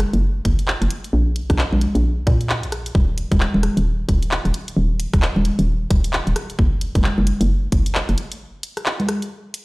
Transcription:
0.00 cross-stick, closed hi-hat
0.13 fm bass F#1, closed hi-hat
0.45 fm bass F#1, kick, closed hi-hat
0.59 closed hi-hat
0.68 clap
0.82 fm bass F#1, cross-stick, closed hi-hat
0.91 closed hi-hat
1.04 closed hi-hat
1.13 fm bass A#1
1.36 closed hi-hat
1.50 fm bass A#1, kick, cross-stick, closed hi-hat
1.59 clap
1.72 fm bass A#1, high conga
1.81 closed hi-hat
1.95 fm bass A#1, closed hi-hat
2.27 fm bass A#2, kick, closed hi-hat
2.41 closed hi-hat
2.50 clap
2.63 fm bass A#1, closed hi-hat
2.72 cross-stick, closed hi-hat
2.86 closed hi-hat
2.95 fm bass D#1, kick
3.18 closed hi-hat
3.32 fm bass D#1, kick, closed hi-hat, high conga
3.40 clap
3.54 fm bass D#1, high conga
3.63 cross-stick, closed hi-hat
3.77 fm bass D#1, closed hi-hat
4.09 fm bass D#1, kick, closed hi-hat
4.23 closed hi-hat
4.31 clap
4.45 fm bass D#1, cross-stick, closed hi-hat
4.54 closed hi-hat
4.68 closed hi-hat
4.77 fm bass D#1
5.00 closed hi-hat
5.13 fm bass D#1, kick, cross-stick, closed hi-hat
5.22 clap
5.36 fm bass D#1, high conga
5.45 closed hi-hat
5.59 fm bass D#1, closed hi-hat
5.90 fm bass D#1, kick, closed hi-hat
6.04 closed hi-hat
6.13 clap
6.27 fm bass D#1, closed hi-hat
6.36 cross-stick, closed hi-hat
6.50 closed hi-hat
6.59 fm bass F#1, kick
6.81 closed hi-hat
6.95 fm bass F#1, kick, closed hi-hat, high conga
7.04 clap
7.18 fm bass F#1, high conga
7.27 closed hi-hat
7.41 fm bass F#1, closed hi-hat
7.72 fm bass F#1, kick, closed hi-hat
7.86 closed hi-hat
7.95 clap
8.09 fm bass F#1, cross-stick, closed hi-hat
8.18 closed hi-hat
8.32 closed hi-hat
8.63 closed hi-hat
8.77 cross-stick, closed hi-hat
8.86 clap
9.00 closed hi-hat, high conga
9.09 cross-stick, closed hi-hat
9.22 closed hi-hat
9.54 closed hi-hat

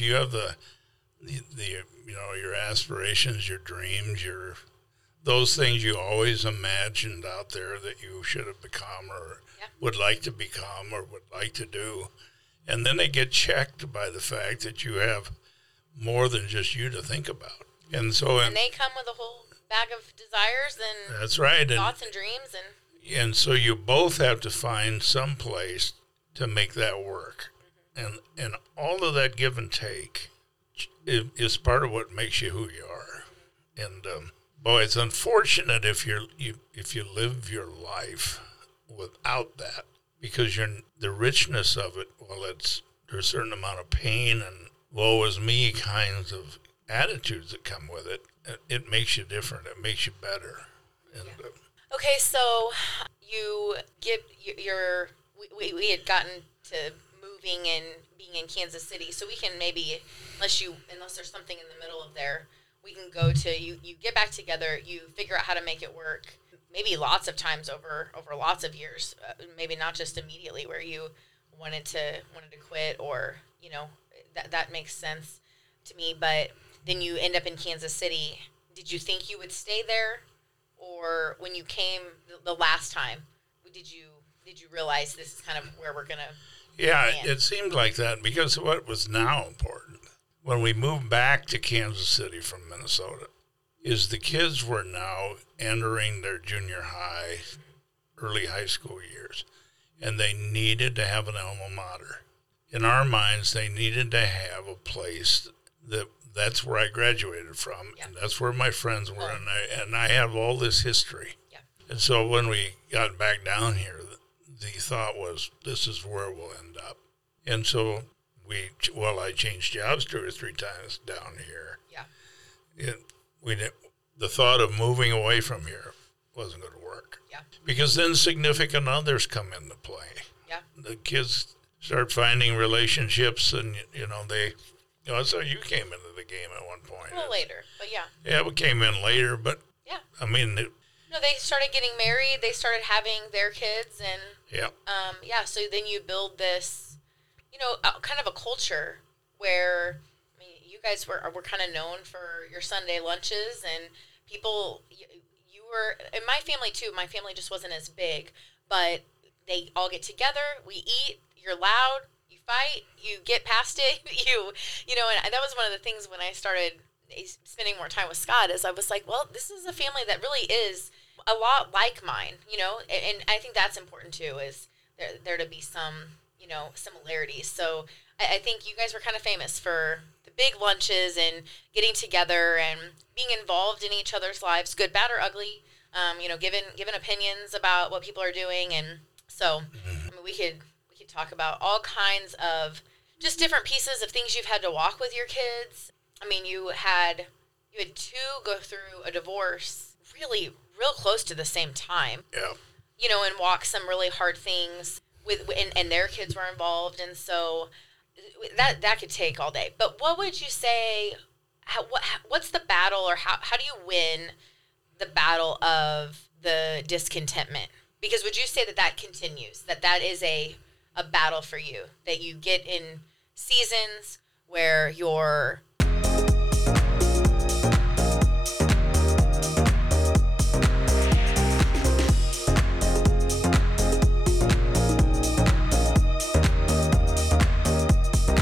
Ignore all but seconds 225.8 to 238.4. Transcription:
Already playing: analog synth bass F2, ambient pad F4 A#4 D#5 G#5, violin section D#5 D#6
225.80 kick, clap, closed hi-hat, cabasa
226.04 analog synth bass F1, upright piano C4 F4 G#4 D#5, open hi-hat, cabasa
226.18 kalimba G#4, closed hi-hat, cabasa
226.28 kick, closed hi-hat, cabasa
226.52 kick, open hi-hat, cabasa
226.66 analog synth bass A#1, upright piano A#2 C#4 G#4 A#4 F5, closed hi-hat, cabasa
226.76 kick, clap, closed hi-hat, cabasa
227.01 analog synth bass A#1, upright piano A#2 C#4 G#4 A#4 F5, kalimba F4, open hi-hat, cabasa
227.15 kalimba F4, closed hi-hat, cabasa
227.25 analog synth bass A#1, upright piano A#2 C#4 G#4 A#4 G5, kick, closed hi-hat, cabasa
227.40 cabasa
227.49 open hi-hat, cabasa
227.63 analog synth bass A#1, upright piano A#2 C#4 G#4 A#4 G5, closed hi-hat, cabasa
227.73 kick, clap, closed hi-hat, cabasa
227.97 analog synth bass A#1, upright piano D#3 C#4 G#4 A#4 F5, open hi-hat, cabasa
228.12 closed hi-hat, cabasa
228.22 kick, closed hi-hat, cabasa
228.46 open hi-hat, cabasa
228.58 analog synth bass D#2, upright piano D#3 C#4 G4 A#4 D#5, ambient pad G5, closed hi-hat, cabasa
228.70 kick, clap, closed hi-hat, cabasa
228.94 analog synth bass D#2, upright piano D#3 C#4 G4 A#4 D#5, open hi-hat, cabasa
229.08 closed hi-hat, cabasa
229.18 analog synth bass D#2, upright piano D#3 C#4 G4 A#4 F5, kick, closed hi-hat, cabasa
229.33 cabasa
229.42 open hi-hat, cabasa
229.57 analog synth bass D#2, upright piano D#3 C#4 G4 A#4 F5, closed hi-hat, cabasa
229.67 kick, clap, closed hi-hat, cabasa
229.91 analog synth bass D#2, upright piano C#4 G4 A#4 D#5, open hi-hat, cabasa
230.05 closed hi-hat, cabasa
230.15 kick, closed hi-hat, noise sweep, cabasa
230.39 kick, open hi-hat, cabasa
230.54 analog synth bass C2, upright piano C3 C4 G4 A#4 D#5, closed hi-hat, cabasa
230.63 kick, clap, closed hi-hat, cabasa
230.88 analog synth bass C2, upright piano C3 C4 G4 A#4 D#5, open hi-hat, cabasa
231.02 closed hi-hat, cabasa
231.12 analog synth bass C2, upright piano C3 C4 G4 A#4 F5, kick, closed hi-hat, cabasa
231.27 cabasa
231.36 analog synth bass C2, upright piano C3 C4 G4 A#4 G5, open hi-hat, cabasa
231.50 open hi-hat, cabasa
231.60 kick, snare, clap, closed hi-hat, cabasa
231.75 snare, cabasa
231.84 analog synth bass C2, upright piano F3 C4 G4 A#4 C5, open hi-hat, cabasa
231.99 snare, closed hi-hat, cabasa
232.09 violin section D#5 D#6, kick, closed hi-hat, crash, cabasa
232.33 open hi-hat, cabasa
232.38 ambient pad G#5
232.47 analog synth bass F1, upright piano F3 C4 F4 G#4 D#5, closed hi-hat, cabasa
232.57 kick, clap, closed hi-hat, cabasa
232.81 analog synth bass F1, upright piano F3 C4 F4 G#4 D#5, open hi-hat, cabasa
232.96 kalimba G#4, closed hi-hat, cabasa
233.05 analog synth bass F1, upright piano F3 C4 F4 G#4 F5, kalimba G#4, kick, closed hi-hat, cabasa
233.20 cabasa
233.30 open hi-hat, cabasa
233.44 analog synth bass F2, upright piano F3 C4 F4 G#4 F5, closed hi-hat, cabasa
233.54 kick, clap, closed hi-hat, cabasa
233.78 analog synth bass F1, upright piano C4 F4 G#4 D#5, open hi-hat, cabasa
233.92 kalimba G#4, closed hi-hat, cabasa
234.02 kick, closed hi-hat, cabasa
234.26 kalimba F4, kick, open hi-hat, cabasa
234.41 analog synth bass A#1, upright piano A#2 C#4 G#4 A#4 F5, kalimba F4, closed hi-hat, cabasa
234.51 kick, clap, closed hi-hat, cabasa
234.75 analog synth bass A#1, upright piano A#2 C#4 G#4 A#4 F5, open hi-hat, cabasa
234.89 kalimba D#4, closed hi-hat, cabasa
234.99 analog synth bass A#1, upright piano A#2 C#4 G#4 A#4 G5, kick, closed hi-hat, cabasa
235.14 cabasa
235.23 open hi-hat, cabasa
235.37 analog synth bass A#1, upright piano A#2 C#4 G#4 A#4 G5, closed hi-hat, cabasa
235.47 kick, clap, closed hi-hat, cabasa
235.71 analog synth bass A#1, upright piano D#3 C#4 G#4 A#4 F5, open hi-hat, cabasa
235.86 closed hi-hat, cabasa
235.96 ambient pad F4, kick, closed hi-hat, cabasa
236.20 open hi-hat, cabasa
236.34 analog synth bass D#2, upright piano D#3 C#4 G4 A#4 D#5, closed hi-hat, cabasa
236.44 kick, clap, closed hi-hat, cabasa
236.67 analog synth bass D#2, upright piano D#3 C#4 G4 A#4 D#5, ambient pad G5, open hi-hat, cabasa
236.83 closed hi-hat, cabasa
236.92 analog synth bass D#2, upright piano D#3 C#4 G4 A#4 F5, kick, closed hi-hat, cabasa
237.07 cabasa
237.17 open hi-hat, cabasa
237.31 analog synth bass D#2, upright piano D#3 C#4 G4 A#4 F5, closed hi-hat, cabasa
237.41 kick, clap, closed hi-hat, cabasa
237.65 analog synth bass D#2, upright piano C#4 G4 A#4 D#5, open hi-hat, cabasa
237.79 closed hi-hat, cabasa
237.89 kick, closed hi-hat, cabasa
238.04 cabasa
238.13 kick, open hi-hat, cabasa
238.28 analog synth bass C2, upright piano C3 C4 G4 A#4 D#5, closed hi-hat, cabasa
238.38 kick, clap, closed hi-hat, cabasa

